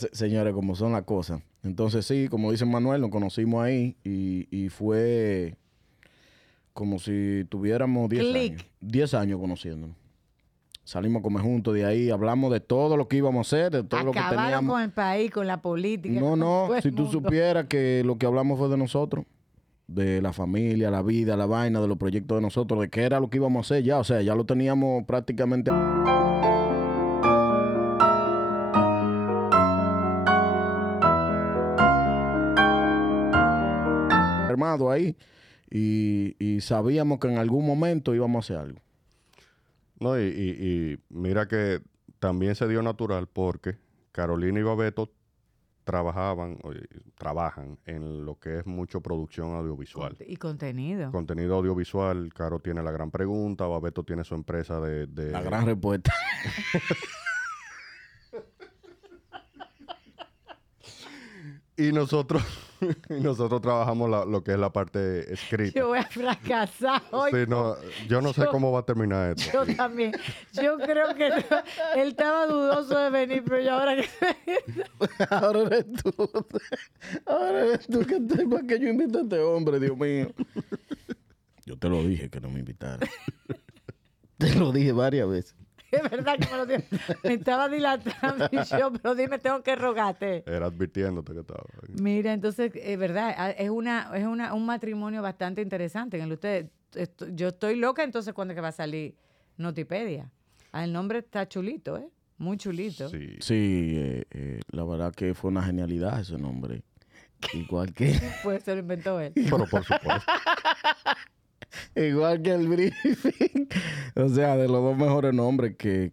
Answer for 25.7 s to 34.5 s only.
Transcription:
grand piano
Already playing: D2 F4 D5 E5 A5 B5 D6 E6
25.70 F3
25.95 F4
26.05 C5 G5 C6
26.19 F3
26.43 F4 A4 E5 A5
26.69 C4
26.97 F4
27.23 A#2 D5 G#5 D6
27.50 G#3
27.75 F4
28.00 G#3 E5 A#5 E6
28.26 F4
28.49 G#3
28.74 G#2 D#5 A#5 D#6
29.02 G#3
29.28 F#4 A#4
29.52 F#2 E5 C6 E6
29.78 G#3
30.03 F#4
30.27 G#3 F#5 C#6 F#6
30.52 F#4
30.78 G#3
31.02 E2 E5 B5 E6
31.29 G#3
31.54 F#4 B4
31.78 C#2 F5 C6 F6
32.06 G#3
32.34 D#4
32.57 G#3 G5 C#6 G6
32.83 D#4
33.10 G#3
33.33 D#2 F5 C6 F6
33.60 G3
33.85 D#4 A#4
34.10 F2 A5 E6 A6
34.38 G3

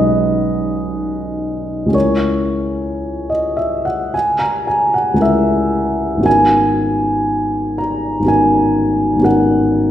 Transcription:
grand piano
Already playing: B1 G#3 C#4 D#4 B4 D#5
1.86 C#2 G#3 C#4
1.91 E4 A#4 C#5
3.30 D#5
3.57 E5
3.85 F#5
4.14 G#5
4.39 A#5
4.67 G#5
4.94 F#5
5.14 C#2 G#3 C#4
5.19 E4 A#4 E5
6.17 G#1 B3 C#4
6.23 F#4 A#4 G#5
7.78 A#5
8.20 G#1 B3 C#4
8.25 F#4 A#4 G#5
9.16 G#1 B3
9.21 C#4 F#4 A#4 F#5

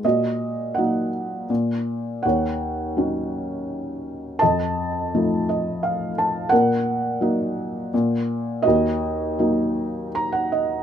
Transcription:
felt piano
0.04 A#2 F#4 D#5
0.75 F#3 D#4 F#5
0.79 A#3
1.50 A#2
2.23 D#2 C#5 F#5
2.97 F#3 C#4 D#4
4.39 F2 D#5 A5
5.15 F3 A3 D#4
5.49 D#5
5.83 F5
6.18 A5
6.49 A#2 A#4 F#5
7.21 F#3 A#3 D#4
7.94 A#2
8.62 F#4 D#5
8.67 D#2
9.39 F#3 A#3 D#4
10.15 A#5
10.32 F#5
10.52 D#5

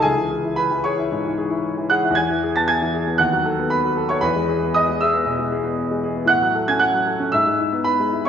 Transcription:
grand piano
0.02 C#2 G#4 G#5
0.17 E3
0.30 G#4
0.44 E4
0.56 B4 B5
0.71 E3
0.84 G#4 C#5 C#6
0.98 E4
1.12 G#2
1.25 E3
1.38 G#4
1.50 E4
1.78 E3
1.90 G#4 F#5 F#6
2.03 E4
2.10 E2
2.15 G#5 G#6
2.30 E3
2.43 G#4
2.56 B3 A5 A6
2.68 G#5 G#6
2.82 E3
2.94 G#4
3.07 B3
3.18 D#2 F#5 F#6
3.32 F#3
3.45 A4
3.59 B3
3.70 B4 B5
3.84 F#3
3.97 A4
4.09 B3 C#5 C#6
4.21 E2 B4 B5
4.36 G#3
4.48 G#4
4.63 B3
4.74 D#5 D#6
4.89 G#3
5.01 G#4 E5 E6
5.13 B3
5.26 B2
5.39 G#3
5.52 G#4
5.64 B3
5.91 G#3
6.04 G#4
6.16 B3
6.25 A2 F#5 F#6
6.42 F#3
6.55 A4
6.68 C#4 G#5 G#6
6.79 F#5 F#6
6.93 F#3
7.07 A4
7.20 C#4
7.32 G#2 E5 E6
7.47 G#3
7.60 E4
7.72 B3
7.84 B4 B5
8.00 G#3
8.12 E4
8.25 C#6

